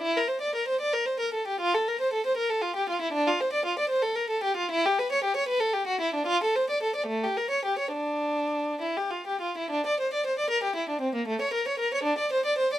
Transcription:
\new Staff \with { instrumentName = "Violin" } { \time 6/8 \key f \major \tempo 4. = 77 e'16 bes'16 c''16 d''16 bes'16 c''16 d''16 bes'16 c''16 bes'16 a'16 g'16 | f'16 a'16 bes'16 c''16 a'16 c''16 bes'16 a'16 f'16 g'16 f'16 e'16 | \key d \minor d'16 f'16 c''16 d''16 f'16 d''16 c''16 a'16 bes'16 a'16 g'16 f'16 | e'16 g'16 b'16 cis''16 g'16 cis''16 b'16 a'16 g'16 fis'16 e'16 d'16 |
f'16 a'16 c''16 d''16 a'16 d''16 a16 g'16 bes'16 cis''16 g'16 cis''16 | d'4. e'16 g'16 f'16 g'16 f'16 e'16 | d'16 d''16 c''16 d''16 c''16 d''16 bes'16 g'16 e'16 d'16 c'16 bes16 | a16 cis''16 bes'16 cis''16 bes'16 cis''16 d'16 d''16 c''16 d''16 c''16 d''16 | }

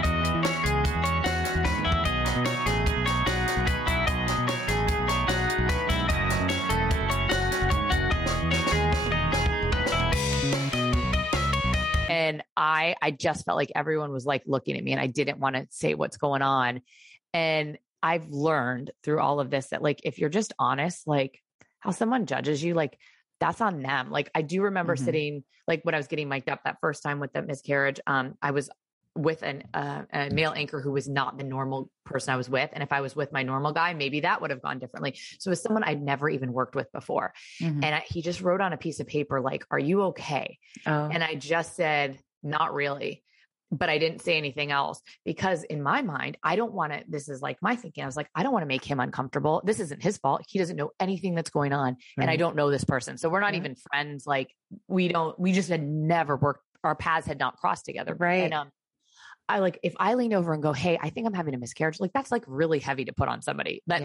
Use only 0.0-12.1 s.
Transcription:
<<
  \new Staff \with { instrumentName = "Clean electric guitar" } { \time 5/4 \key e \major \tempo 4 = 149 dis''4 cis''8 gis'4 cis''8 fis'4 b'8 e'8 | dis''4 cis''8 gis'4 cis''8 fis'4 b'8 e'8 | dis''4 cis''8 gis'4 cis''8 fis'4 b'8 e'8 | dis''4 cis''8 a'4 cis''8 fis'4 cis''8 fis'8 |
dis''4 cis''8 gis'4 dis''8 gis'4 b'8 e'8 | b'4 r8 dis''8 cis''8 dis''8 e''8 cis''8 dis''4 | }
  \new Staff \with { instrumentName = "Clean electric guitar" } { \time 5/4 \key e \major << { fis'4 cis'8 gis8 fis'8 cis'8 fis'8 cis'4. | gis'4 dis'8 a8 gis'8 dis'8 gis'8 dis'8 gis'4 | gis'4 dis'8 a8 gis'8 dis'8 gis'8 dis'4. | <fis a cis' e'>4 cis'8 a8 e'8 cis'8 fis'8 cis'4. |
gis'4 dis'8 gis8 gis'8 dis'8 gis'8 dis'4. | r1 r4 | } \\ { e,8 e2.~ e8 gis,8 a,8 | b,8 fis2.~ fis8 b,8 fis8 | b,8 fis2.~ fis8 a,8 gis,8 | fis,8 fis2.~ fis8 gis,8 fis,8 |
e,1 a,8 b,8 | r1 r4 | } >> }
  \new Staff \with { instrumentName = "Fingered electric bass" } { \clef bass \time 5/4 \key e \major e,8. e8 r16 cis,8. e,8. e,8 r16 e,8 r16 e,8 | b,,8. b,8 r16 a,,8. b,,8. b,,8 r16 b,,8 r16 b,,8 | b,,8. b,8 r16 a,,8. b,,8. b,,8 r16 b,,8 r16 b,,8 | fis,,8. fis,8 r16 e,,8. fis,,8. fis,,8 r16 fis,,8 r16 fis,,8 |
e,,8. e,8 r16 dis,8. e,,8. e,,8 r16 e,,8 r16 e,,8 | cis,8. cis8. b,8. b,,8 r16 cis,8. b,,8 r16 gis,,16 r16 | }
  \new DrumStaff \with { instrumentName = "Drums" } \drummode { \time 5/4 <hh bd>8 hh8 <hh sn>8 hh8 <hh bd>8 hh8 <hh sn>8 <hh sn>8 \tuplet 3/2 { <bd sn>8 toml8 bd8 } | <hh bd>8 <hh sn>8 <hh sn>8 <hh sn>8 <hh bd>8 <hh sn>8 <hh sn>8 <hh sn>8 <hh bd>8 <hh bd>8 | <hh bd>8 <hh sn>8 <hh sn>8 <hh sn>8 <hh bd>8 <hh sn>8 <hh sn>8 hh8 <hh bd sn>8 <hh bd sn>8 | <hh bd>8 <hh sn>8 <hh sn>8 hh8 <hh bd>8 hh8 <hh sn>8 <hh sn>8 <hh bd>8 <hh bd>8 |
\tuplet 3/2 { <bd tommh>8 sn8 r8 sn8 sn8 r8 <bd sn>8 toml8 r8 sn8 bd8 r8 <bd tomfh>8 sn8 tomfh8 } | <cymc bd>8 cymr8 <cymr sn>8 <cymr sn>8 <bd cymr>8 <bd cymr>8 <cymr sn>8 cymr8 <bd cymr sn>8 <bd cymr>8 | }
>>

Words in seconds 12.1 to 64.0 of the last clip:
And I I just felt like everyone was like looking at me and I didn't want to say what's going on. And I've learned through all of this that like if you're just honest, like how someone judges you, like that's on them. Like I do remember mm-hmm. sitting, like when I was getting mic'd up that first time with the miscarriage, um, I was with an, uh, a male anchor who was not the normal person I was with. And if I was with my normal guy, maybe that would have gone differently. So as someone I'd never even worked with before. Mm-hmm. And I, he just wrote on a piece of paper, like, are you okay? Oh. And I just said, not really. But I didn't say anything else because in my mind, I don't want to. This is like my thinking. I was like, I don't want to make him uncomfortable. This isn't his fault. He doesn't know anything that's going on. And I don't know this person. So we're not even friends. Like we don't, we just had never worked, our paths had not crossed together. Right. And, um, I like if I lean over and go, Hey, I think I'm having a miscarriage. Like that's like really heavy to put on somebody that yeah.